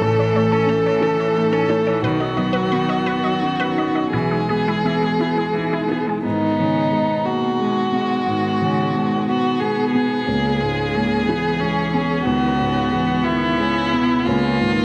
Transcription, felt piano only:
Already playing: E4
0.01 A1
0.34 A3
0.66 C#4
1.00 E4
1.36 D#4
1.69 E4
2.02 B1
2.38 F#3
2.72 B3
3.08 D#4
3.42 C#4
3.77 D#4
4.13 B1
4.49 G#3
4.84 B3
5.20 E4
5.57 D#4
5.90 E4
6.25 G#2
6.59 D#3
6.92 G#3
7.26 F#4
7.60 G#3
7.92 B3
8.27 G#2
8.62 D#3
8.96 G#3
9.29 F#4
9.62 G#3
9.94 B3
10.28 C#2
10.61 G#2
10.95 G#3
11.29 E4
11.62 G#3
11.94 B3
12.26 C#2
12.60 G#2
12.92 G#3
13.25 E5
13.59 G#3
13.93 B3
14.28 C#2
14.60 G#2

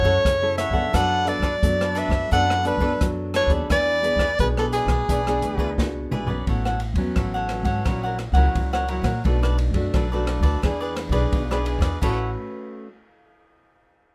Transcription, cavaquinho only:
0.04 E4 A4 C#5 F#5
0.58 E4 A4 C#5 F#5
0.73 A4 C#5 F#5
0.93 D4 A4 B4 D5
1.26 D4 A4 B4 D5
1.43 D4 A4 B4 D5
1.80 A4 B4 D5
1.95 D4 A4 B4 D5
2.10 A4 B4 D5
2.31 D4 A4 B4 D5
2.64 D4 A4 B4 D5
2.80 D4 A4 B4 D5
3.34 D4 A4 B4 D5
3.49 A4 B4 D5
3.70 E4 G#4 B4 D5
4.03 E4 G#4 B4 D5
4.20 E4 G#4 B4 D5
4.58 G#4 B4 D5
4.72 E4 G#4 B4 D5
4.89 G#4 B4 D5
5.10 E4 G#4 B4 D5
5.42 E4 G#4 B4 D5
5.59 E4 G#4 B4 D5
6.12 E4 G#4 B4 D5
6.28 G#4 B4 D5
6.47 E4 A4 C#5 F#5
6.65 A4 C#5 F#5
6.81 muted cavaquinho stroke
7.16 E4 A4 C#5 F#5
7.34 A4 C#5 F#5
7.65 A4 C#5 F#5
7.85 E4 A#4 C#5 F#5
8.03 A#4 C#5 F#5
8.18 muted cavaquinho stroke
8.34 A#4 C#5 F#5
8.73 A#4 C#5 F#5
8.88 E4 A#4 C#5 F#5
9.04 A#4 C#5 F#5
9.24 D4 A4 B4 D5
9.43 A4 B4 D5
9.58 muted cavaquinho stroke
9.94 D4 A4 B4 D5
10.12 A4 B4 D5
10.43 A4 B4 D5
10.62 E4 G#4 B4 D5
10.81 G#4 B4 D5
10.96 muted cavaquinho stroke
11.12 G#4 B4 D5
11.51 G#4 B4 D5
11.65 E4 G#4 B4 D5
11.81 G#4 B4 D5
12.02 E4 A4 C#5 F#5

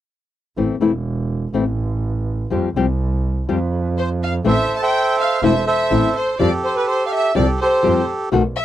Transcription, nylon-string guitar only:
0.57 E3 A3 C4 E4
0.81 E3 A3 C4 E4
1.54 E3 A3 C4 E4
2.50 F3 G3 C4 G4
2.76 F3 G3 C4 G4
3.49 F3 G3 C4 G4
4.45 E3 A3 C4 E4
5.42 E3 A3 C4 E4
5.90 E3 A3 C4 E4
6.40 F3 G3 C4 G4
7.35 F3 G3 C4 G4
7.83 F3 G3 C4 G4
8.32 B2 D#3 A3 B3 F#4

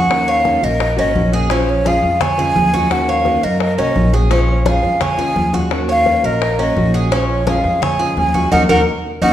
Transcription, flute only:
Already playing: F#5
0.29 F5
0.64 D#5
0.99 D#5
1.52 C5
1.70 C#5
1.87 F5
2.22 G#5
2.92 F#5
3.10 F5
3.44 D#5
3.62 D#5
3.79 D#5
4.33 C5
4.50 C#5
4.67 F5
5.02 G#5
5.91 F5
6.26 D#5
6.60 D#5
7.13 C5
7.30 C#5
7.48 F5
7.83 G#5
8.18 G#5
8.52 F#5
8.70 F#5
9.23 F#5

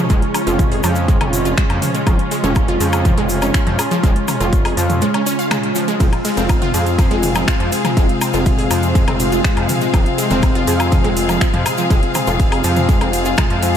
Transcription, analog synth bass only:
0.10 F1
0.47 F1
0.84 F2
1.21 F1
1.70 F2
2.07 F1
2.44 F1
2.80 F2
3.17 F1
3.67 F2
4.03 F1
4.40 F1
4.77 F2
6.00 F1
6.37 F1
6.74 F2
7.11 F1
7.60 F2
7.97 F1
8.34 F1
8.71 F2
9.08 F1
9.57 F2
9.94 F1
10.31 F1
10.67 F2
11.04 F1
11.54 F2
11.90 F1
12.27 F1
12.64 F2
13.01 F1
13.50 F2

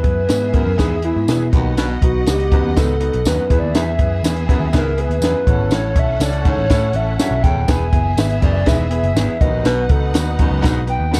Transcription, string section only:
Already playing: B3 G#4 E5
1.53 B3 D#5 F#5
3.49 B3 G#4 E5
5.47 C#4 A4 F#5
7.68 B3 G#4 E5
9.41 D#4 B4 F#5

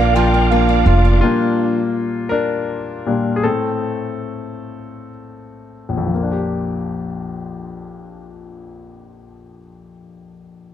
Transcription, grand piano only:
Already playing: A#3 F4
0.16 F4
0.52 A#3
0.87 F4
1.21 A#2 G3 A#3 D4 F4
2.29 D4 A#4
3.06 A#2 G3 D4
3.36 G#4
3.43 A2 A3 C4 A4
5.89 A#1
5.97 F2
6.06 F3
6.14 A#3
6.23 D4
6.32 G4

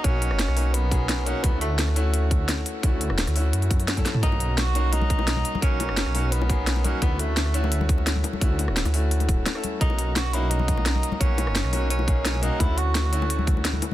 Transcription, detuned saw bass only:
0.04 B1
0.31 F#1
0.48 B1
1.44 D2
2.83 D2
3.10 D1
3.27 D2
3.53 F#2
4.23 B1
5.62 B1
5.89 F#1
6.06 B1
7.02 D2
8.41 D2
8.68 D1
8.85 D2
9.29 D1
9.81 B1
11.21 B1
11.47 F#1
11.64 B1
12.60 D2

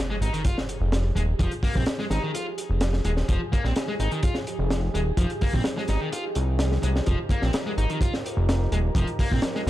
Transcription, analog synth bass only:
0.21 G#1
0.81 F1
1.16 D#1
1.39 F1
1.76 A#1
2.10 G#1
2.70 F1
3.05 D#1
3.29 F1
3.64 A#1
4.00 G#1
4.59 F1
4.94 D#1
5.17 F1
5.53 A#1
5.89 G#1
6.36 C2
6.83 C2
7.07 F1
7.43 A#1
7.77 G#1
8.37 F1
8.72 D#1
8.95 F1
9.32 A#1

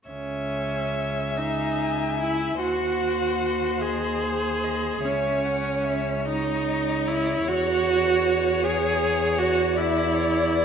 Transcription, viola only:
0.08 C#4
1.37 D#4
2.20 E4
2.61 F#4
3.81 G#4
5.04 C#4
6.27 D#4
7.07 E4
7.48 F#4
8.64 G#4
9.39 F#4
9.78 E4

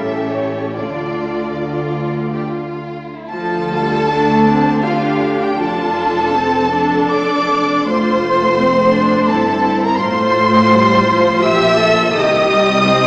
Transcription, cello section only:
Already playing: A2
0.79 D3
3.32 D3
5.58 F2
7.88 F2
9.30 G2
10.02 A2
11.44 A#2
12.14 C3

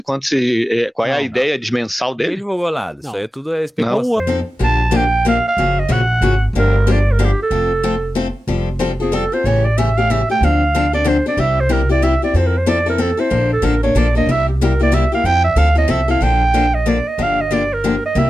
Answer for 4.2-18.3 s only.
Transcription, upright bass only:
Already playing: F2
4.60 A#1
5.57 F#1
5.89 A#1
6.21 G#1
6.53 G1
7.51 F1
8.47 F1
9.44 A1
10.41 D2
11.37 C2
12.34 F2
13.31 A#1
13.62 A1
13.95 A#1
14.26 C2
15.24 F2
15.56 D2
15.88 C2
16.21 A#1
17.18 G1
18.15 C2

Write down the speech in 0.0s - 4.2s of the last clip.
Quanto se, é, qual é a Não, não. ideia de mensal dele? divulgou nada. Isso Não. aí é tudo é É especulação. um